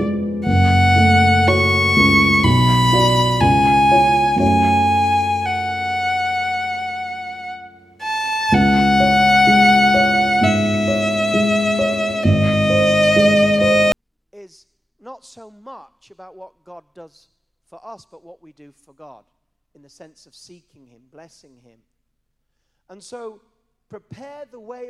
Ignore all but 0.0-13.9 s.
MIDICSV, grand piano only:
0, 0, Header, 1, 2, 480
1, 0, Start_track
1, 0, Key_signature, 3, "minor"
1, 0, Tempo, 918836
1, 241, Time_signature, 4, 2, 24, 8
1, 241, Tempo, 1016949
1, 721, Tempo, 977199
1, 2161, Tempo, 1027397
1, 4081, Key_signature, 4, "minor"
1, 4081, Tempo, 947867
1, 5041, Tempo, 906344
1, 6898, End_track
2, 0, Start_track
2, 0, Title_t, "Grand piano"
2, 0, Program_c, 0, 0
2, 0, Control_c, 0, 64, 127
2, 0, Note_on_c, 0, 41, 31
2, 0, Note_on_c, 0, 56, 29
2, 0, Note_on_c, 0, 68, 29
2, 0, Note_on_c, 0, 71, 34
2, 239, Note_on_c, 0, 30, 38
2, 240, Note_off_c, 0, 56, 0
2, 249, Control_c, 0, 64, 0
2, 251, Note_off_c, 0, 41, 0
2, 253, Note_off_c, 0, 68, 0
2, 254, Note_off_c, 0, 71, 0
2, 316, Control_c, 0, 64, 127
2, 474, Note_on_c, 0, 57, 31
2, 719, Note_on_c, 0, 66, 30
2, 720, Note_on_c, 0, 73, 29
2, 866, Note_off_c, 0, 57, 0
2, 942, Note_off_c, 0, 66, 0
2, 942, Note_off_c, 0, 73, 0
2, 959, Note_on_c, 0, 37, 30
2, 1176, Note_off_c, 0, 30, 0
2, 1192, Note_on_c, 0, 35, 37
2, 1195, Note_off_c, 0, 37, 0
2, 1206, Control_c, 0, 64, 0
2, 1293, Control_c, 0, 64, 127
2, 1433, Note_on_c, 0, 66, 26
2, 1437, Note_on_c, 0, 74, 29
2, 1652, Note_off_c, 0, 66, 0
2, 1655, Note_off_c, 0, 35, 0
2, 1655, Note_off_c, 0, 74, 0
2, 1669, Note_on_c, 0, 37, 34
2, 1681, Control_c, 0, 64, 0
2, 1773, Control_c, 0, 64, 127
2, 1916, Note_on_c, 0, 65, 23
2, 1918, Note_on_c, 0, 73, 24
2, 2137, Note_on_c, 0, 42, 28
2, 2143, Note_off_c, 0, 65, 0
2, 2144, Note_off_c, 0, 73, 0
2, 2145, Note_off_c, 0, 37, 0
2, 2145, Note_on_c, 0, 57, 22
2, 2148, Note_on_c, 0, 66, 21
2, 2155, Note_on_c, 0, 73, 22
2, 2171, Control_c, 0, 64, 0
2, 2250, Control_c, 0, 64, 127
2, 4051, Note_off_c, 0, 42, 0
2, 4054, Note_off_c, 0, 57, 0
2, 4056, Note_off_c, 0, 66, 0
2, 4060, Note_off_c, 0, 73, 0
2, 4081, Note_on_c, 0, 37, 39
2, 4090, Control_c, 0, 64, 0
2, 4180, Control_c, 0, 64, 127
2, 4325, Note_on_c, 0, 73, 31
2, 4562, Note_on_c, 0, 56, 29
2, 4707, Note_off_c, 0, 73, 0
2, 4802, Note_on_c, 0, 73, 32
2, 4947, Note_off_c, 0, 56, 0
2, 5021, Note_off_c, 0, 37, 0
2, 5039, Note_on_c, 0, 44, 33
2, 5187, Note_off_c, 0, 73, 0
2, 5286, Note_on_c, 0, 73, 33
2, 5424, Note_off_c, 0, 44, 0
2, 5529, Note_on_c, 0, 56, 29
2, 5664, Note_off_c, 0, 73, 0
2, 5768, Note_on_c, 0, 73, 31
2, 5905, Note_off_c, 0, 56, 0
2, 6004, Note_off_c, 0, 73, 0
2, 6007, Control_c, 0, 64, 0
2, 6010, Note_on_c, 0, 32, 44
2, 6098, Control_c, 0, 64, 127
2, 6250, Note_on_c, 0, 72, 36
2, 6496, Note_on_c, 0, 56, 35
2, 6633, Note_off_c, 0, 72, 0
2, 6735, Note_on_c, 0, 72, 38
2, 6869, Note_off_c, 0, 56, 0
2, 6898, Note_off_c, 0, 32, 0
2, 6898, Note_off_c, 0, 72, 0
2, 6898, End_track
0, 0, End_of_file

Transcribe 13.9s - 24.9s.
is not so much about what God does for us, but what we do for God in the sense of seeking Him, blessing Him. And so, prepare the way